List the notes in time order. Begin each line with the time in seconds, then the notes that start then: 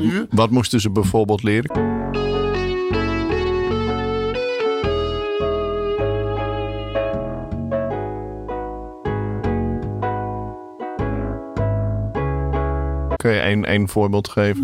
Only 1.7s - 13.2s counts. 1.75 F#1 C#4 F#4 G#4 A4
2.15 G#4
2.33 C#4 F#4 A4
2.54 F#4
2.91 F#1 C#4 E4 F#4 G#4 A4
3.29 E1 C#4 F#4 G#4 A4
3.67 F#1 A4
3.87 C#4 F#4 A4
4.35 B4
4.60 A4
4.65 C#4 F#4
4.83 E1 D#4 E4 G#4 C#5
5.40 E1 D#4 E4 C#5
5.98 G#1 D#4 E4 G#4 C#5
6.36 D#4 E4 G#4 C#5
6.95 D#4 E4 G#4 C#5
7.13 E1
7.52 F#1
7.71 D#4 E4 C#5
7.90 G#1 D#4 F#4 G#4 B4
8.48 D#4 F#4 B4
9.05 G#1 D#4 F#4 G#4 B4
9.44 F#1 D#4 F#4 G#4 B4
9.82 G#1
10.02 D#4 F#4 G#4 B4
10.80 D#4 F#4 B4
10.99 G#1 C#4 E4 G#4 B4
11.57 G#1 C#4 E4 B4
12.15 C#2 C#4 E4 G#4 B4
12.53 C#4 E4 G#4 B4
13.11 C#4 E4 G#4 B4